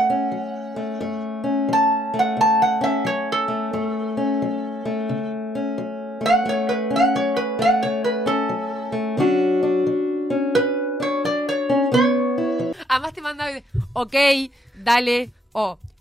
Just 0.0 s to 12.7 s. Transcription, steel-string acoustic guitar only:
0, 0, Header, 1, 2, 480
1, 0, Start_track
1, 0, Key_signature, 3, "minor"
1, 0, Tempo, 681044
1, 715, Time_signature, 4, 2, 24, 8
1, 8970, End_track
2, 0, Start_track
2, 0, Title_t, "Steel-string acoustic guitar"
2, 0, Program_c, 0, 25
2, 0, Note_on_c, 0, 49, 63
2, 0, Note_on_c, 0, 57, 60
2, 0, Note_on_c, 0, 69, 67
2, 69, Note_on_c, 0, 61, 59
2, 201, Note_off_c, 0, 49, 0
2, 222, Note_on_c, 0, 54, 63
2, 535, Note_off_c, 0, 57, 0
2, 538, Note_on_c, 0, 57, 53
2, 674, Note_off_c, 0, 54, 0
2, 708, Note_off_c, 0, 57, 0
2, 708, Note_on_c, 0, 42, 72
2, 711, Note_on_c, 0, 57, 61
2, 1010, Note_off_c, 0, 61, 0
2, 1012, Note_on_c, 0, 61, 60
2, 1157, Note_off_c, 0, 42, 0
2, 1188, Note_on_c, 0, 54, 67
2, 1291, Note_off_c, 0, 69, 0
2, 1503, Note_off_c, 0, 57, 0
2, 1506, Note_on_c, 0, 57, 60
2, 1636, Note_off_c, 0, 54, 0
2, 1668, Note_on_c, 0, 49, 62
2, 1977, Note_off_c, 0, 61, 0
2, 1980, Note_on_c, 0, 61, 64
2, 2116, Note_off_c, 0, 49, 0
2, 2147, Note_on_c, 0, 54, 62
2, 2451, Note_off_c, 0, 57, 0
2, 2454, Note_on_c, 0, 57, 57
2, 2595, Note_off_c, 0, 54, 0
2, 2628, Note_off_c, 0, 57, 0
2, 2631, Note_on_c, 0, 57, 63
2, 2634, Note_on_c, 0, 42, 75
2, 2937, Note_off_c, 0, 61, 0
2, 2940, Note_on_c, 0, 61, 56
2, 3079, Note_off_c, 0, 42, 0
2, 3115, Note_on_c, 0, 54, 62
2, 3418, Note_off_c, 0, 57, 0
2, 3421, Note_on_c, 0, 57, 61
2, 3560, Note_off_c, 0, 54, 0
2, 3590, Note_on_c, 0, 49, 63
2, 3910, Note_off_c, 0, 61, 0
2, 3912, Note_on_c, 0, 61, 64
2, 4037, Note_off_c, 0, 49, 0
2, 4073, Note_on_c, 0, 54, 65
2, 4372, Note_off_c, 0, 57, 0
2, 4375, Note_on_c, 0, 57, 56
2, 4518, Note_off_c, 0, 54, 0
2, 4546, Note_off_c, 0, 57, 0
2, 4549, Note_on_c, 0, 57, 63
2, 4552, Note_on_c, 0, 42, 77
2, 4863, Note_off_c, 0, 61, 0
2, 4866, Note_on_c, 0, 61, 59
2, 4997, Note_off_c, 0, 42, 0
2, 5041, Note_on_c, 0, 54, 64
2, 5345, Note_off_c, 0, 57, 0
2, 5348, Note_on_c, 0, 57, 57
2, 5482, Note_off_c, 0, 54, 0
2, 5519, Note_on_c, 0, 49, 64
2, 5818, Note_off_c, 0, 61, 0
2, 5821, Note_on_c, 0, 61, 60
2, 5961, Note_off_c, 0, 49, 0
2, 5986, Note_on_c, 0, 54, 61
2, 6280, Note_off_c, 0, 57, 0
2, 6289, Note_on_c, 0, 57, 54
2, 6435, Note_off_c, 0, 54, 0
2, 6464, Note_on_c, 0, 50, 75
2, 6466, Note_off_c, 0, 57, 0
2, 6471, Note_on_c, 0, 54, 63
2, 6475, Note_off_c, 0, 61, 0
2, 6475, Note_on_c, 0, 61, 59
2, 6481, Note_on_c, 0, 62, 62
2, 6484, Note_on_c, 0, 66, 72
2, 6777, Note_off_c, 0, 62, 0
2, 6785, Note_on_c, 0, 62, 59
2, 6914, Note_off_c, 0, 50, 0
2, 6945, Note_off_c, 0, 54, 0
2, 6953, Note_on_c, 0, 54, 63
2, 7258, Note_off_c, 0, 61, 0
2, 7261, Note_on_c, 0, 61, 60
2, 7399, Note_off_c, 0, 54, 0
2, 7435, Note_on_c, 0, 45, 60
2, 7743, Note_off_c, 0, 62, 0
2, 7752, Note_on_c, 0, 62, 61
2, 7879, Note_off_c, 0, 45, 0
2, 7925, Note_on_c, 0, 54, 62
2, 8240, Note_off_c, 0, 61, 0
2, 8242, Note_on_c, 0, 61, 58
2, 8365, Note_off_c, 0, 54, 0
2, 8377, Note_off_c, 0, 62, 0
2, 8396, Note_off_c, 0, 61, 0
2, 8398, Note_on_c, 0, 59, 67
2, 8399, Note_off_c, 0, 66, 0
2, 8403, Note_on_c, 0, 49, 74
2, 8724, Note_on_c, 0, 64, 58
2, 8844, Note_off_c, 0, 49, 0
2, 8877, Note_on_c, 0, 53, 66
2, 8970, Note_off_c, 0, 53, 0
2, 8970, Note_off_c, 0, 59, 0
2, 8970, Note_off_c, 0, 64, 0
2, 8970, End_track
0, 0, End_of_file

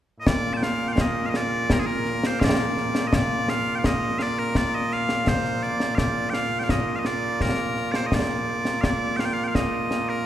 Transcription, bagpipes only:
0, 0, Header, 1, 2, 480
1, 0, Start_track
1, 0, Key_signature, -2, "major"
1, 0, Tempo, 714286
1, 183, Time_signature, 2, 2, 24, 8
1, 6892, End_track
2, 0, Start_track
2, 0, Title_t, "Bagpipes"
2, 0, Program_c, 0, 109
2, 136, Note_on_c, 0, 46, 89
2, 136, Note_on_c, 0, 58, 89
2, 136, Note_on_c, 0, 65, 89
2, 136, Note_on_c, 0, 75, 75
2, 183, Note_off_c, 0, 75, 0
2, 183, Note_on_c, 0, 74, 98
2, 360, Note_off_c, 0, 74, 0
2, 360, Note_on_c, 0, 81, 76
2, 382, Note_off_c, 0, 81, 0
2, 382, Note_on_c, 0, 79, 76
2, 424, Note_off_c, 0, 79, 0
2, 424, Note_on_c, 0, 77, 107
2, 593, Note_off_c, 0, 77, 0
2, 593, Note_on_c, 0, 79, 71
2, 623, Note_off_c, 0, 79, 0
2, 623, Note_on_c, 0, 77, 71
2, 679, Note_off_c, 0, 77, 0
2, 679, Note_on_c, 0, 75, 89
2, 846, Note_off_c, 0, 75, 0
2, 846, Note_on_c, 0, 77, 71
2, 869, Note_off_c, 0, 77, 0
2, 869, Note_on_c, 0, 75, 71
2, 918, Note_off_c, 0, 75, 0
2, 918, Note_on_c, 0, 74, 98
2, 1159, Note_off_c, 0, 74, 0
2, 1159, Note_on_c, 0, 70, 84
2, 1207, Note_off_c, 0, 70, 0
2, 1207, Note_on_c, 0, 68, 69
2, 1251, Note_off_c, 0, 68, 0
2, 1251, Note_on_c, 0, 70, 90
2, 1521, Note_off_c, 0, 70, 0
2, 1521, Note_on_c, 0, 72, 93
2, 1612, Note_off_c, 0, 72, 0
2, 1612, Note_on_c, 0, 77, 84
2, 1641, Note_off_c, 0, 77, 0
2, 1641, Note_on_c, 0, 74, 84
2, 2066, Note_off_c, 0, 74, 0
2, 2066, Note_on_c, 0, 75, 80
2, 2114, Note_off_c, 0, 75, 0
2, 2114, Note_on_c, 0, 74, 98
2, 2350, Note_off_c, 0, 74, 0
2, 2350, Note_on_c, 0, 77, 113
2, 2522, Note_off_c, 0, 77, 0
2, 2522, Note_on_c, 0, 79, 71
2, 2545, Note_off_c, 0, 79, 0
2, 2545, Note_on_c, 0, 77, 71
2, 2592, Note_off_c, 0, 77, 0
2, 2592, Note_on_c, 0, 75, 94
2, 2812, Note_off_c, 0, 75, 0
2, 2812, Note_on_c, 0, 77, 92
2, 2839, Note_off_c, 0, 77, 0
2, 2839, Note_on_c, 0, 74, 92
2, 2948, Note_off_c, 0, 74, 0
2, 2948, Note_on_c, 0, 70, 89
2, 3069, Note_off_c, 0, 70, 0
2, 3069, Note_on_c, 0, 74, 96
2, 3192, Note_off_c, 0, 74, 0
2, 3192, Note_on_c, 0, 75, 95
2, 3311, Note_off_c, 0, 75, 0
2, 3311, Note_on_c, 0, 77, 111
2, 3551, Note_off_c, 0, 77, 0
2, 3551, Note_on_c, 0, 72, 81
2, 3782, Note_off_c, 0, 72, 0
2, 3782, Note_on_c, 0, 74, 89
2, 4000, Note_off_c, 0, 74, 0
2, 4000, Note_on_c, 0, 77, 88
2, 4021, Note_off_c, 0, 77, 0
2, 4021, Note_on_c, 0, 74, 88
2, 4233, Note_on_c, 0, 79, 107
2, 4234, Note_off_c, 0, 74, 0
2, 4259, Note_off_c, 0, 79, 0
2, 4259, Note_on_c, 0, 77, 107
2, 4430, Note_off_c, 0, 77, 0
2, 4430, Note_on_c, 0, 79, 79
2, 4459, Note_off_c, 0, 79, 0
2, 4459, Note_on_c, 0, 77, 79
2, 4504, Note_off_c, 0, 77, 0
2, 4504, Note_on_c, 0, 75, 75
2, 4675, Note_off_c, 0, 75, 0
2, 4675, Note_on_c, 0, 77, 66
2, 4697, Note_off_c, 0, 77, 0
2, 4697, Note_on_c, 0, 75, 66
2, 4748, Note_off_c, 0, 75, 0
2, 4748, Note_on_c, 0, 74, 90
2, 4984, Note_off_c, 0, 74, 0
2, 4984, Note_on_c, 0, 70, 87
2, 5319, Note_off_c, 0, 70, 0
2, 5319, Note_on_c, 0, 74, 82
2, 5348, Note_off_c, 0, 74, 0
2, 5348, Note_on_c, 0, 72, 82
2, 5420, Note_off_c, 0, 72, 0
2, 5420, Note_on_c, 0, 75, 62
2, 5474, Note_off_c, 0, 75, 0
2, 5474, Note_on_c, 0, 74, 78
2, 5922, Note_off_c, 0, 74, 0
2, 5922, Note_on_c, 0, 77, 83
2, 5944, Note_off_c, 0, 77, 0
2, 5944, Note_on_c, 0, 74, 83
2, 6159, Note_off_c, 0, 74, 0
2, 6159, Note_on_c, 0, 79, 94
2, 6181, Note_off_c, 0, 79, 0
2, 6181, Note_on_c, 0, 77, 94
2, 6217, Note_off_c, 0, 77, 0
2, 6217, Note_on_c, 0, 79, 92
2, 6272, Note_off_c, 0, 79, 0
2, 6272, Note_on_c, 0, 77, 99
2, 6343, Note_off_c, 0, 77, 0
2, 6343, Note_on_c, 0, 79, 71
2, 6368, Note_off_c, 0, 79, 0
2, 6368, Note_on_c, 0, 77, 71
2, 6420, Note_off_c, 0, 77, 0
2, 6420, Note_on_c, 0, 75, 72
2, 6782, Note_off_c, 0, 75, 0
2, 6782, Note_on_c, 0, 70, 80
2, 6892, Note_off_c, 0, 46, 0
2, 6892, Note_off_c, 0, 58, 0
2, 6892, Note_off_c, 0, 65, 0
2, 6892, Note_off_c, 0, 70, 0
2, 6892, End_track
0, 0, End_of_file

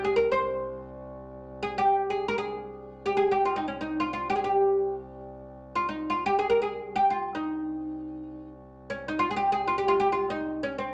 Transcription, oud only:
0, 0, Header, 1, 2, 480
1, 0, Start_track
1, 0, Tempo, 500000
1, 10493, End_track
2, 0, Start_track
2, 0, Title_t, "Oud"
2, 0, Program_c, 0, 24
2, 44, Note_on_c, 0, 68, 74
2, 151, Note_off_c, 0, 68, 0
2, 155, Note_on_c, 0, 70, 84
2, 296, Note_off_c, 0, 70, 0
2, 304, Note_on_c, 0, 72, 85
2, 843, Note_off_c, 0, 72, 0
2, 1561, Note_on_c, 0, 68, 85
2, 1705, Note_off_c, 0, 68, 0
2, 1709, Note_on_c, 0, 67, 81
2, 2014, Note_off_c, 0, 67, 0
2, 2018, Note_on_c, 0, 68, 78
2, 2188, Note_off_c, 0, 68, 0
2, 2192, Note_on_c, 0, 70, 88
2, 2281, Note_off_c, 0, 70, 0
2, 2285, Note_on_c, 0, 68, 79
2, 2930, Note_off_c, 0, 68, 0
2, 2934, Note_on_c, 0, 67, 73
2, 3037, Note_off_c, 0, 67, 0
2, 3041, Note_on_c, 0, 68, 85
2, 3177, Note_off_c, 0, 68, 0
2, 3181, Note_on_c, 0, 67, 75
2, 3311, Note_off_c, 0, 67, 0
2, 3315, Note_on_c, 0, 65, 73
2, 3418, Note_on_c, 0, 63, 72
2, 3428, Note_off_c, 0, 65, 0
2, 3526, Note_off_c, 0, 63, 0
2, 3530, Note_on_c, 0, 61, 64
2, 3652, Note_off_c, 0, 61, 0
2, 3656, Note_on_c, 0, 63, 67
2, 3839, Note_on_c, 0, 65, 71
2, 3850, Note_off_c, 0, 63, 0
2, 3955, Note_off_c, 0, 65, 0
2, 3966, Note_on_c, 0, 65, 72
2, 4106, Note_off_c, 0, 65, 0
2, 4125, Note_on_c, 0, 67, 76
2, 4177, Note_off_c, 0, 67, 0
2, 4181, Note_on_c, 0, 68, 56
2, 4243, Note_off_c, 0, 68, 0
2, 4264, Note_on_c, 0, 67, 68
2, 5019, Note_off_c, 0, 67, 0
2, 5525, Note_on_c, 0, 65, 75
2, 5631, Note_off_c, 0, 65, 0
2, 5651, Note_on_c, 0, 63, 65
2, 5854, Note_on_c, 0, 65, 72
2, 5863, Note_off_c, 0, 63, 0
2, 6005, Note_off_c, 0, 65, 0
2, 6008, Note_on_c, 0, 67, 86
2, 6128, Note_off_c, 0, 67, 0
2, 6132, Note_on_c, 0, 68, 85
2, 6233, Note_off_c, 0, 68, 0
2, 6236, Note_on_c, 0, 70, 78
2, 6349, Note_off_c, 0, 70, 0
2, 6352, Note_on_c, 0, 68, 74
2, 6674, Note_off_c, 0, 68, 0
2, 6678, Note_on_c, 0, 67, 80
2, 6816, Note_off_c, 0, 67, 0
2, 6820, Note_on_c, 0, 65, 75
2, 7042, Note_off_c, 0, 65, 0
2, 7054, Note_on_c, 0, 63, 67
2, 8141, Note_off_c, 0, 63, 0
2, 8543, Note_on_c, 0, 61, 76
2, 8713, Note_off_c, 0, 61, 0
2, 8720, Note_on_c, 0, 63, 70
2, 8819, Note_off_c, 0, 63, 0
2, 8824, Note_on_c, 0, 65, 82
2, 8930, Note_off_c, 0, 65, 0
2, 8934, Note_on_c, 0, 68, 66
2, 8971, Note_off_c, 0, 68, 0
2, 8990, Note_on_c, 0, 67, 77
2, 9137, Note_off_c, 0, 67, 0
2, 9141, Note_on_c, 0, 68, 86
2, 9255, Note_off_c, 0, 68, 0
2, 9288, Note_on_c, 0, 65, 76
2, 9385, Note_off_c, 0, 65, 0
2, 9389, Note_on_c, 0, 67, 80
2, 9478, Note_off_c, 0, 67, 0
2, 9487, Note_on_c, 0, 65, 81
2, 9592, Note_off_c, 0, 65, 0
2, 9596, Note_on_c, 0, 67, 84
2, 9714, Note_off_c, 0, 67, 0
2, 9718, Note_on_c, 0, 65, 78
2, 9888, Note_on_c, 0, 63, 85
2, 9890, Note_off_c, 0, 65, 0
2, 10202, Note_off_c, 0, 63, 0
2, 10206, Note_on_c, 0, 61, 73
2, 10349, Note_off_c, 0, 61, 0
2, 10353, Note_on_c, 0, 60, 71
2, 10493, Note_off_c, 0, 60, 0
2, 10493, End_track
0, 0, End_of_file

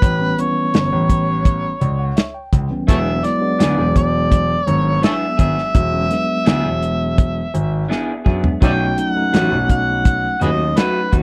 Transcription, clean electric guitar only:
0, 0, Header, 1, 2, 480
1, 0, Start_track
1, 0, Tempo, 716846
1, 10, Time_signature, 4, 2, 24, 8
1, 7513, End_track
2, 0, Start_track
2, 0, Title_t, "Clean electric guitar"
2, 0, Program_c, 0, 27
2, 1923, Note_on_c, 0, 52, 76
2, 1929, Note_on_c, 0, 59, 85
2, 1932, Note_on_c, 0, 62, 85
2, 1935, Note_on_c, 0, 68, 73
2, 2070, Note_off_c, 0, 52, 0
2, 2073, Note_off_c, 0, 59, 0
2, 2075, Note_off_c, 0, 62, 0
2, 2077, Note_off_c, 0, 68, 0
2, 2401, Note_on_c, 0, 52, 74
2, 2405, Note_on_c, 0, 59, 88
2, 2409, Note_on_c, 0, 62, 93
2, 2414, Note_on_c, 0, 68, 86
2, 2550, Note_off_c, 0, 52, 0
2, 2551, Note_off_c, 0, 59, 0
2, 2553, Note_off_c, 0, 62, 0
2, 2556, Note_off_c, 0, 68, 0
2, 3359, Note_on_c, 0, 52, 66
2, 3363, Note_on_c, 0, 59, 72
2, 3368, Note_on_c, 0, 62, 76
2, 3372, Note_on_c, 0, 68, 77
2, 3509, Note_off_c, 0, 52, 0
2, 3511, Note_off_c, 0, 59, 0
2, 3513, Note_off_c, 0, 62, 0
2, 3515, Note_off_c, 0, 68, 0
2, 3597, Note_on_c, 0, 68, 50
2, 3607, Note_on_c, 0, 62, 39
2, 3615, Note_on_c, 0, 59, 42
2, 3748, Note_off_c, 0, 68, 0
2, 3753, Note_off_c, 0, 62, 0
2, 3757, Note_off_c, 0, 59, 0
2, 4319, Note_on_c, 0, 52, 86
2, 4324, Note_on_c, 0, 59, 80
2, 4327, Note_on_c, 0, 62, 93
2, 4330, Note_on_c, 0, 68, 90
2, 4469, Note_off_c, 0, 52, 0
2, 4471, Note_off_c, 0, 59, 0
2, 4473, Note_off_c, 0, 62, 0
2, 4475, Note_off_c, 0, 68, 0
2, 5280, Note_on_c, 0, 52, 74
2, 5285, Note_on_c, 0, 59, 81
2, 5289, Note_on_c, 0, 62, 81
2, 5294, Note_on_c, 0, 68, 89
2, 5430, Note_off_c, 0, 52, 0
2, 5432, Note_off_c, 0, 59, 0
2, 5434, Note_off_c, 0, 62, 0
2, 5437, Note_off_c, 0, 68, 0
2, 5521, Note_on_c, 0, 68, 51
2, 5530, Note_on_c, 0, 62, 43
2, 5538, Note_on_c, 0, 59, 48
2, 5671, Note_off_c, 0, 68, 0
2, 5675, Note_off_c, 0, 62, 0
2, 5679, Note_off_c, 0, 59, 0
2, 5762, Note_on_c, 0, 54, 77
2, 5765, Note_on_c, 0, 57, 78
2, 5771, Note_on_c, 0, 63, 78
2, 5774, Note_on_c, 0, 66, 83
2, 5911, Note_off_c, 0, 54, 0
2, 5913, Note_off_c, 0, 57, 0
2, 5916, Note_off_c, 0, 63, 0
2, 5917, Note_off_c, 0, 66, 0
2, 6246, Note_on_c, 0, 54, 68
2, 6249, Note_on_c, 0, 57, 89
2, 6253, Note_on_c, 0, 63, 96
2, 6258, Note_on_c, 0, 66, 78
2, 6393, Note_off_c, 0, 54, 0
2, 6395, Note_off_c, 0, 57, 0
2, 6397, Note_off_c, 0, 63, 0
2, 6399, Note_off_c, 0, 66, 0
2, 6962, Note_on_c, 0, 66, 45
2, 6972, Note_on_c, 0, 63, 37
2, 6979, Note_on_c, 0, 57, 34
2, 7111, Note_off_c, 0, 66, 0
2, 7117, Note_off_c, 0, 63, 0
2, 7120, Note_off_c, 0, 57, 0
2, 7207, Note_on_c, 0, 54, 60
2, 7211, Note_on_c, 0, 57, 80
2, 7215, Note_on_c, 0, 63, 70
2, 7218, Note_on_c, 0, 66, 72
2, 7354, Note_off_c, 0, 54, 0
2, 7356, Note_off_c, 0, 57, 0
2, 7358, Note_off_c, 0, 63, 0
2, 7359, Note_off_c, 0, 66, 0
2, 7444, Note_on_c, 0, 66, 49
2, 7456, Note_on_c, 0, 63, 48
2, 7463, Note_on_c, 0, 57, 43
2, 7513, Note_off_c, 0, 57, 0
2, 7513, Note_off_c, 0, 63, 0
2, 7513, Note_off_c, 0, 66, 0
2, 7513, End_track
0, 0, End_of_file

